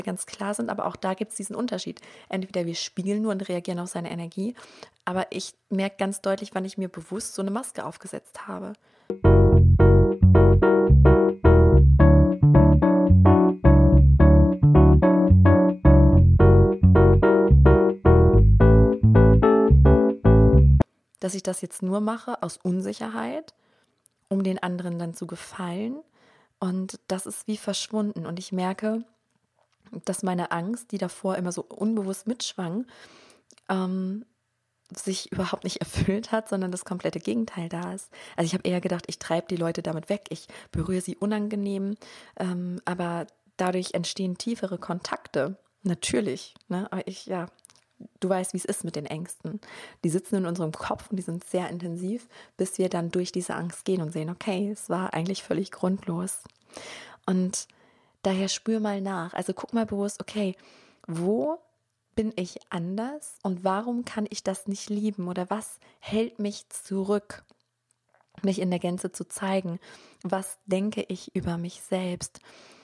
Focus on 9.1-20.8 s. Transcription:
9.24 F#1 G3 E4 F#4 A#4
9.52 F1
9.79 F#1 G3 E4 F#4 A#4
10.22 F#2
10.34 F#1 G3 E4 F#4 A#4
10.62 G3 E4 F#4 A#4
10.90 C#2
11.05 G3 E4 F#4 A#4
11.44 E1 G3 E4 F#4 A#4
11.72 C#2
11.99 D2 F#3 D4 E4 C#5
12.43 D3
12.54 D2 F#3 D4 E4 C#5
12.82 F#3 D4 E4 C#5
13.10 F#2
13.25 F#3 D4 E4 F#4
13.64 C#2 F#3 D4 E4 C#5
13.92 C#2
14.19 D2 F#3 D4 E4 C#5
14.63 D3
14.75 D2 F#3 D4 E4 F#4
15.02 F#3 D4 E4 C#5
15.30 F#2
15.45 F#3 D4 E4 C#5
15.85 C#2 F#3 D4 E4 C#5
16.13 F1
16.39 F#1 G3 E4 F#4 A#4
16.83 F#2
16.95 F#1 G3 E4 F#4 A#4
17.22 G3 E4 F#4 A#4
17.50 C#2
17.65 G3 E4 F#4 A#4
18.05 E1 G3 E4 F#4 A#4
18.33 G#1
18.60 A1 A3 C#4 G4 B4
19.03 A2
19.15 A1 A3 C#4 G4 B4
19.42 A3 C#4 G4 A4
19.70 C#2
19.85 A3 C#4 G4 B4
20.25 A1 A3 C#4 G4 B4
20.53 C#2

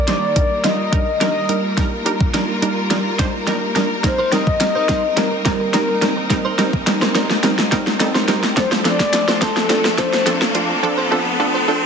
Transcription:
Already playing: D#3 G3 A#3 A#4 D5
0.08 G3 D4 D#4 C5, snare, closed hi-hat
0.36 G3 D4 D#4 A#4, kick, closed hi-hat
0.64 G3 D4 D#4 F4 D#5, snare, closed hi-hat
0.92 G3 D4 D#4 A#4, kick, closed hi-hat
1.21 G3 D4 D#4 A#4 D#5, snare, closed hi-hat
1.49 G3 D4 D#4 F4 A#4, closed hi-hat
1.77 G3 D4 D#4 A#4, kick, snare, closed hi-hat
2.06 G3 D4 D#4 A#4, closed hi-hat
2.21 kick
2.34 G3 D4 D#4 A#4, snare, closed hi-hat
2.62 G3 D4 D#4 A#4, closed hi-hat
2.90 G3 D4 D#4 A#4, snare, closed hi-hat
3.19 G3 D4 D#4 C5, kick, snare, closed hi-hat
3.47 G3 D4 D#4 A#4, snare, closed hi-hat
3.75 G3 D4 D#4 A#4, snare, closed hi-hat
4.04 G3 C4 D#4 A#4 C5, muted clean electric guitar stroke, kick, snare, closed hi-hat, riser
4.18 D#4 A#4 C5
4.32 G3 C4 D#4 A#4 C5 D#5, snare, closed hi-hat
4.47 kick
4.60 G3 C4 D#4 A#4, muted clean electric guitar stroke, snare, clap, closed hi-hat
4.75 D#4 A#4 C5
4.88 G3 C4 D#4 A#4 C5, kick, snare, closed hi-hat
5.04 muted clean electric guitar stroke
5.17 G3 C4 D#4 A#4, muted clean electric guitar stroke, snare, closed hi-hat
5.32 muted clean electric guitar stroke
5.45 G3 C4 D#4 A#4, kick, snare, closed hi-hat
5.60 muted clean electric guitar stroke
5.73 G3 C4 D#4 A#4, muted clean electric guitar stroke, snare, clap, closed hi-hat
5.88 muted clean electric guitar stroke
6.02 G3 C4 D#4 A#4, snare, closed hi-hat
6.17 muted clean electric guitar stroke
6.30 G3 C4 D#4 A#4, muted clean electric guitar stroke, kick, snare, closed hi-hat
6.45 D#4 A#4 C5
6.58 G3 C4 D#4 A#4 C5, snare, closed hi-hat
6.73 muted clean electric guitar stroke, kick
6.87 G3 C4 D#4 A#4, muted clean electric guitar stroke, snare, clap, closed hi-hat
7.01 D#4 A#4 C5, snare
7.15 G3 C4 D#4 A#4 C5, snare, closed hi-hat
7.30 muted clean electric guitar stroke, snare
7.43 G3 C4 D#4 A#4, muted clean electric guitar stroke, snare, closed hi-hat
7.58 muted clean electric guitar stroke, snare
7.72 G3 C4 D#4 A#4, kick, snare, closed hi-hat
7.86 muted clean electric guitar stroke, snare
8.00 G3 C4 D#4 A4, muted clean electric guitar stroke, snare, clap, closed hi-hat
8.15 D#4 A#4 C5, snare
8.28 G3 C4 D#4 A#4 C5, snare, closed hi-hat
8.43 muted clean electric guitar stroke, snare
8.56 F3 A3 C4 D4 A4 C5, muted clean electric guitar stroke, kick, snare, closed hi-hat
8.71 F4 A4 C5, snare
8.85 F3 C4 D4 F4 A4 C5 D5, snare, closed hi-hat
9.00 kick, snare
9.13 F3 C4 D4 A4, muted clean electric guitar stroke, snare, clap, closed hi-hat
9.28 F4 A4 C5, snare
9.41 F3 C4 D4 F4 A4 C5, kick, snare, closed hi-hat
9.56 muted clean electric guitar stroke, snare
9.70 F3 C4 D4 A4, muted clean electric guitar stroke, snare, closed hi-hat
9.85 muted clean electric guitar stroke, snare
9.98 F3 C4 D4 A4 C5, kick, snare, closed hi-hat
10.13 muted clean electric guitar stroke, snare
10.26 F3 C4 D4 A4, muted clean electric guitar stroke, snare, clap, closed hi-hat
10.41 muted clean electric guitar stroke, snare
10.55 F3 C4 D4 F4, closed hi-hat
10.70 muted clean electric guitar stroke
10.83 F3 C4 D4 A4, muted clean electric guitar stroke
10.98 F4 A4 C5
11.11 F3 C4 D4 F4 A4 C5
11.26 muted clean electric guitar stroke
11.39 F3 C4 D4 A4, muted clean electric guitar stroke
11.54 F4 A4 C5
11.67 F3 C4 D4 F4 A4 C5

